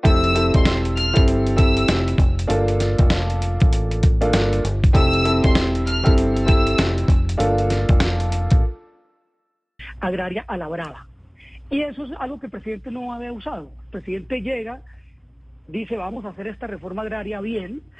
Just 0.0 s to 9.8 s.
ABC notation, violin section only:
X:1
M:4/4
L:1/16
Q:"Swing 16ths" 1/4=98
K:F
V:1 name="Violin section"
e'3 c' z2 f' z3 e'2 z4 | z16 | e'3 c' z2 f' z3 e'2 z4 | z16 |]